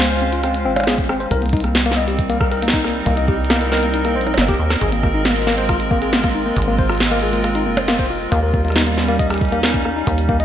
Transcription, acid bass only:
0.00 0.67 C#2 loud
0.65 1.27 G#1 medium
1.31 3.03 C2 loud
3.06 4.17 C2 loud
4.16 4.37 A#1 medium
4.38 4.55 G1 loud
4.59 4.77 D#2 medium
4.81 6.53 G#1 loud
6.57 7.68 G#1 loud
7.66 8.28 F1 medium
8.32 10.03 D#2 loud
10.07 10.45 D#2 loud

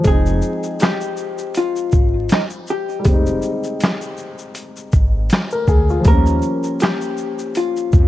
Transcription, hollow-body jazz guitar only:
0.07 0.77 G#4 loud
0.82 1.52 G4 loud
1.57 2.32 F4 loud
2.32 2.42 D#4 medium
2.70 4.90 G4 medium
6.08 6.82 A#4 loud
6.82 7.58 G4 loud
7.57 8.07 F4 medium

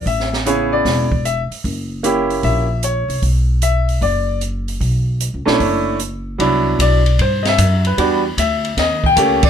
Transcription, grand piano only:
0.07 0.32 E5 medium
0.46 1.06 C#3 medium
0.46 1.06 B3 medium
0.46 1.07 E4 medium
0.46 1.07 G#4 medium
0.46 0.72 C#5 medium
0.73 1.21 D5 medium
1.25 1.41 E5 medium
2.03 2.64 A#3 medium
2.03 2.64 C#4 medium
2.03 2.65 E4 medium
2.03 2.65 G4 medium
2.44 2.81 E5 medium
2.84 3.20 C#5 medium
3.63 3.99 E5 medium
4.03 4.39 D5 medium
5.46 5.96 A3 medium
5.46 5.97 C#4 medium
5.46 5.97 D4 medium
5.46 5.97 E4 medium
6.38 7.00 F#3 medium
6.38 7.00 B3 medium
6.38 7.00 D4 medium
6.38 7.01 E4 medium
6.82 7.17 D5 medium
7.22 7.46 C5 medium
7.43 7.45 D#5 medium
7.49 7.84 E5 loud
7.87 8.23 B4 medium
7.98 8.22 G3 medium
7.98 8.22 B3 medium
7.98 8.22 D4 medium
7.98 8.22 F#4 medium
8.39 8.75 E5 medium
8.79 9.04 D#5 medium
9.06 9.42 G5 loud
9.16 9.40 A3 medium
9.16 9.41 A#3 medium
9.16 9.41 C#4 medium
9.16 9.41 G4 medium
9.44 9.49 D5 medium

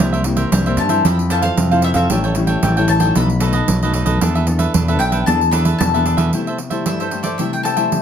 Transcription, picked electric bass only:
0.00 0.44 C2 medium
0.52 0.78 C2 medium
0.77 1.00 G2 medium
1.05 1.50 F2 medium
1.57 1.91 F2 medium
1.95 2.07 F2 medium
2.10 2.55 A1 medium
2.63 2.86 A1 medium
2.88 3.11 A1 medium
3.15 3.61 B1 loud
3.69 4.02 B1 medium
4.06 4.18 B1 medium
4.21 4.66 E2 medium
4.74 5.00 E2 medium
5.00 5.23 B1 medium
5.27 5.72 E2 medium
5.80 6.14 E2 medium
6.17 6.30 E2 medium

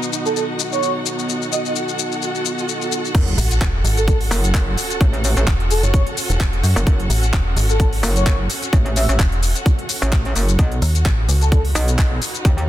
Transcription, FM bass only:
3.38 3.59 A1 loud
3.61 3.83 E1 loud
3.84 4.29 G#1 loud
5.47 5.81 E1 loud
5.83 6.04 F#1 loud
6.30 6.62 E1 loud
6.63 6.74 F#2 medium
7.10 7.32 A1 loud
7.33 7.55 E1 loud
7.56 8.01 G#1 loud
9.19 9.53 E1 loud
10.82 11.04 D#2 loud
11.05 11.27 A1 loud
11.29 11.73 C#2 loud

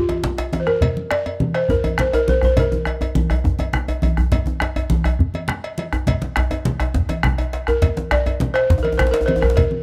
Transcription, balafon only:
0.00 0.49 F4 medium
0.60 0.67 C5 medium
0.67 1.12 A#4 medium
1.11 1.56 D5 medium
1.55 1.70 C5 medium
1.70 2.00 A#4 medium
2.00 2.13 C5 medium
2.14 2.29 A#4 medium
2.29 2.43 C5 medium
2.45 2.59 C5 medium
2.59 3.71 A#4 medium
7.68 7.95 A#4 medium
8.11 8.56 D5 medium
8.54 8.85 C5 medium
8.83 8.99 A#4 medium
8.98 9.12 C5 medium
9.11 9.27 A#4 medium
9.26 9.38 C5 medium
9.39 9.54 A#4 medium
9.39 9.43 C5 medium
9.56 9.82 A#4 medium

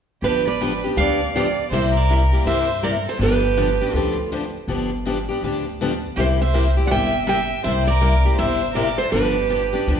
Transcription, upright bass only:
0.22 0.82 G1 medium
0.97 1.56 D2 medium
1.71 2.30 C2 medium
2.45 3.05 G2 medium
3.19 3.78 G1 medium
3.93 4.53 D2 medium
4.68 5.27 G1 medium
5.42 6.01 D2 medium
6.17 6.76 C2 medium
6.92 7.51 G1 medium
7.65 8.24 C2 medium
8.39 8.98 G1 medium
9.12 9.72 G1 medium
9.87 9.99 D2 medium

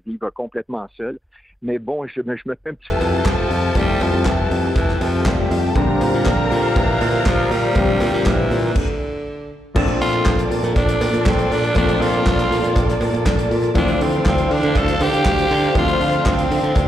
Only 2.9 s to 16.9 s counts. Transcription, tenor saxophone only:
2.90 3.29 E3 loud
3.27 3.79 F3 loud
3.77 4.04 G3 loud
4.02 4.29 F3 loud
4.27 4.77 E3 medium
4.77 5.04 E3 medium
5.02 5.29 F3 medium
5.27 5.64 G3 medium
6.27 6.79 D3 medium
6.77 7.29 E3 loud
7.27 7.54 F3 medium
7.52 8.28 G3 loud
8.27 8.79 E3 loud
8.77 9.52 D3 medium
10.02 10.48 F4 loud
10.77 11.29 D4 medium
11.27 11.54 C4 medium
11.52 11.77 D4 medium
11.77 12.03 D4 loud
12.02 13.01 F4 loud
13.78 14.04 D4 medium
14.03 14.27 C4 medium
14.28 14.54 C4 medium
14.53 14.79 D4 medium
14.78 15.04 A4 loud
15.02 15.77 G4 loud
15.78 16.29 F4 loud
16.28 16.88 C4 medium

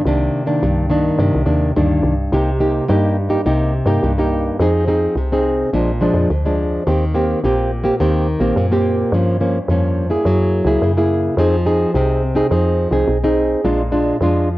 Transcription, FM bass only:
0.05 0.30 C2 loud
0.63 1.11 C2 medium
1.19 1.31 G2 medium
1.35 1.45 C2 medium
1.46 1.72 D#2 medium
1.76 2.02 D2 medium
2.03 2.29 C2 medium
2.32 2.81 C2 loud
2.89 3.38 G2 medium
3.46 3.82 C2 medium
3.86 3.99 G2 medium
4.03 4.51 C2 loud
4.59 5.08 F2 loud
5.16 5.64 C2 medium
5.73 6.09 A#1 medium
6.14 6.27 F2 medium
6.30 6.78 D2 medium
6.87 7.35 D#2 loud
7.44 7.91 A#1 medium
8.00 8.36 D#2 medium
8.40 8.53 A#1 medium
8.56 9.04 F#2 medium
9.12 9.60 G2 loud
9.68 10.17 F2 medium
10.25 10.61 F#2 medium
10.65 10.78 C#2 medium
10.82 11.30 F#2 medium
11.37 11.86 F2 loud
11.94 12.43 C2 medium
12.51 12.87 F2 medium
12.91 13.04 C2 medium
13.08 13.56 B1 loud
13.64 14.12 A#1 loud
14.21 14.57 F2 medium

